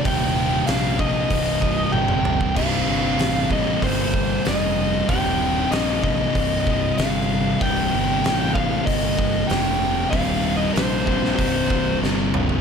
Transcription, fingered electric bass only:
X:1
M:4/4
L:1/8
Q:1/4=95
K:Cm
V:1 name="Fingered electric bass" clef=bass
E,,,2 B,,,2 C,,,2 G,,,2 | C,,, G,,, =A,,,2 G,,,2 F,,,2 | E,,,2 B,,,2 C,,,2 G,,,2 | C,,, G,,, =A,,,2 G,,,2 F,,,2 |
E,,,2 B,,,2 C,,,2 G,,,2 |]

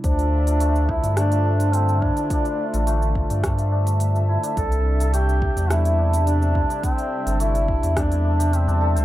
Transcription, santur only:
X:1
M:4/4
L:1/16
Q:1/4=106
K:Dm
V:1 name="Santur"
D z2 A A, z2 d A, F D z2 A E D | D z2 A A, z2 d A, F D z2 A E D | D z2 A A, z2 d A, E D z2 A E D | D z2 A A, z2 d A, E D G z D A c |]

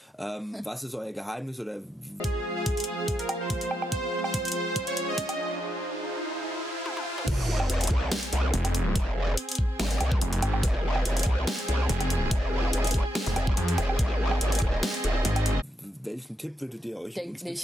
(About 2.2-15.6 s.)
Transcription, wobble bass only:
X:1
M:4/4
L:1/8
Q:"Swing 16ths" 1/4=143
K:Fm
V:1 name="Wobble bass" clef=bass
z8 | z8 | z8 | F,,,2 F,,, C,, z C,, z2 |
F,,,2 z2 A,,, C,, z2 | F,,,2 F,,, C,, z C,, z2 | F,,,2 F,,, z2 F,,, z F,,, | A,,,2 A,,, E,,, z E,,, z2 |]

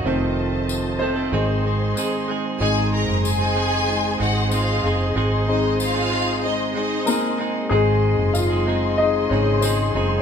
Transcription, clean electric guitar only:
X:1
M:4/4
L:1/16
Q:1/4=94
K:Abmix
V:1 name="Clean electric guitar"
[F,,C,E,=A,C=A]6 [E,A,CA] [E,A,CA] [_A,,E,_A,CE_A]2 [A,CEA]2 [A,CEA]2 [A,CEA]2 | [A,,E,A,CEA]4- [A,,E,A,CEA] [A,CEA] [A,CEA]4 [A,CEA]2 [A,CEA]2 [A,CEA]2 | [A,,E,A,CEA]4- [A,,E,A,CEA] [A,CEA] [A,CEA]4 [A,CEA]2 [A,CEA]2 [A,CEA]2 | [A,,E,A,CEA]4- [A,,E,A,CEA] [A,CEA] [A,CEA]4 [A,CEA]2 [A,CEA]2 [A,CEA]2 |]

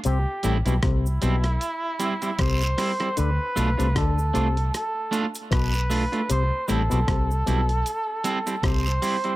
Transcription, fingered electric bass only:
X:1
M:4/4
L:1/16
Q:"Swing 16ths" 1/4=77
K:C
V:1 name="Fingered electric bass" clef=bass
C,, z A,,, B,,, C,,2 B,,,2 z4 C,,2 z2 | D,, z B,,, C,, D,,2 C,,2 z4 B,,,3 z | C,, z A,,, B,,, C,,2 B,,,2 z4 C,,2 z2 |]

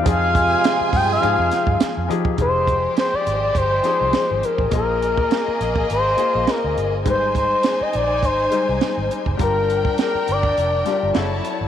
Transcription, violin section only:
X:1
M:4/4
L:1/8
Q:"Swing 16ths" 1/4=103
K:Fdor
V:1 name="Violin section"
[Aa]6- [Aa] z | [A,Gc]8 | [B,Ae]8 | [Eca]8 |
[DBg]6 [_F_d=a]2 |]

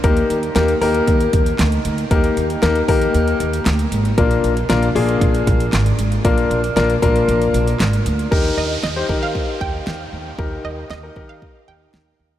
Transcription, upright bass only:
X:1
M:4/4
L:1/16
Q:1/4=116
K:Eb
V:1 name="Upright bass" clef=bass
E,,2 E,,2 E,,2 E,,2 E,,2 E,,2 D,,2 D,,2 | E,,2 E,,2 E,,2 E,,2 E,,2 E,,2 D,,2 A,,,2 | B,,,2 B,,,2 B,,,2 B,,,2 B,,,2 B,,,2 A,,,2 A,,,2 | B,,,2 B,,,2 B,,,2 B,,,2 B,,,2 B,,,2 A,,,2 D,,2 |
E,,2 E,,2 E,,2 E,3 z E,,2 E,,2 E,,2 | E,,2 E,,2 E,,2 E,3 z E,,2 E,,2 E,,2 |]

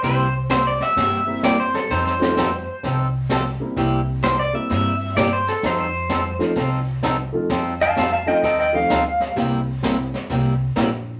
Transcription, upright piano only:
X:1
M:4/4
L:1/8
Q:"Swing" 1/4=129
K:Cmix
V:1 name="Upright piano"
z4 z [G,B,CEG]3 | z [F,A,C_EF] z4 z [G,B,C=EG]- | [G,B,CEG]2 z [G,B,CEG]3 z2 | z3 [F,A,C_EF] z3 [F,A,CEF] |
z3 [F,A,C_EF] z [F,A,CEG] z2 | [G,B,CEG] z [G,B,CEG] z4 z |]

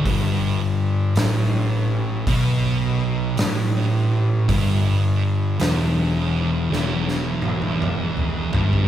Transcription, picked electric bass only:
X:1
M:4/4
L:1/8
Q:"Swing" 1/4=54
K:Edor
V:1 name="Picked electric bass" clef=bass
G,,,2 A,,,2 B,,,2 A,,,2 | G,,,2 E,,,2 E,,,3 G,,, |]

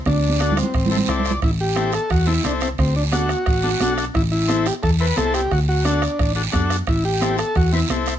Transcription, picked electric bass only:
X:1
M:4/4
L:1/8
Q:1/4=176
K:Ador
V:1 name="Picked electric bass" clef=bass
D,,4 A,,,2 C,,2 | A,,,4 E,,2 C,,2 | D,,4 A,,,2 B,,,2 | A,,,4 E,,2 C,,2 |
D,,4 A,,,2 F,,2 | A,,,4 E,,2 C,,2 |]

